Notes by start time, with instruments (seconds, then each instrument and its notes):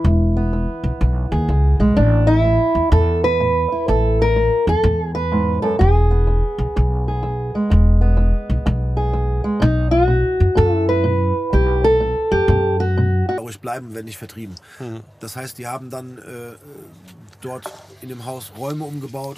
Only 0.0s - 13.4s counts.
Already playing: steel-string acoustic guitar E3
0.04 upright bass E1, steel-string acoustic guitar E2
0.37 steel-string acoustic guitar B3
0.53 steel-string acoustic guitar E2
0.84 upright bass B1
1.01 upright bass B1, steel-string acoustic guitar E2
1.32 upright bass D#2, steel-string acoustic guitar G#4
1.49 upright bass C#2, steel-string acoustic guitar E2
1.80 upright bass B1, steel-string acoustic guitar G#3
1.97 upright bass A1, steel-string acoustic guitar A2 D4
2.27 steel-string acoustic guitar E4
2.44 steel-string acoustic guitar A2
2.75 upright bass E2
2.92 upright bass E2, steel-string acoustic guitar A2 A4
3.24 steel-string acoustic guitar B4
3.40 steel-string acoustic guitar A2
3.72 steel-string acoustic guitar E4
3.88 upright bass A1, steel-string acoustic guitar A2 A4
4.22 steel-string acoustic guitar A#4
4.36 steel-string acoustic guitar A2
4.67 upright bass E2, steel-string acoustic guitar A4
4.83 upright bass E2, steel-string acoustic guitar A2
5.15 steel-string acoustic guitar B4
5.32 steel-string acoustic guitar G#2
5.62 steel-string acoustic guitar F#2 A4
5.79 upright bass E1, steel-string acoustic guitar E2 G#4
6.11 steel-string acoustic guitar B3
6.27 steel-string acoustic guitar E2
6.58 upright bass B1
6.76 upright bass B1, steel-string acoustic guitar E2
7.08 steel-string acoustic guitar G#4
7.23 steel-string acoustic guitar E2
7.55 steel-string acoustic guitar G#3
7.70 upright bass E1, steel-string acoustic guitar E2
8.01 steel-string acoustic guitar B3
8.17 steel-string acoustic guitar E2
8.50 upright bass B1
8.66 upright bass B1, steel-string acoustic guitar E2
8.97 steel-string acoustic guitar G#4
9.13 steel-string acoustic guitar E2
9.44 steel-string acoustic guitar G#3
9.60 upright bass B1, steel-string acoustic guitar B2 D#4
9.91 steel-string acoustic guitar F#4
10.08 steel-string acoustic guitar B2
10.40 upright bass F#2
10.55 upright bass F#2, steel-string acoustic guitar B2 A4
10.75 steel-string acoustic guitar E4
10.89 steel-string acoustic guitar B4
11.04 steel-string acoustic guitar B2
11.53 upright bass B1, steel-string acoustic guitar B2 G4
11.84 steel-string acoustic guitar A4
12.00 steel-string acoustic guitar B2
12.31 upright bass F#2, steel-string acoustic guitar G4
12.48 upright bass F#2, steel-string acoustic guitar B2
12.80 steel-string acoustic guitar F#4
12.98 steel-string acoustic guitar B2
13.29 steel-string acoustic guitar F#4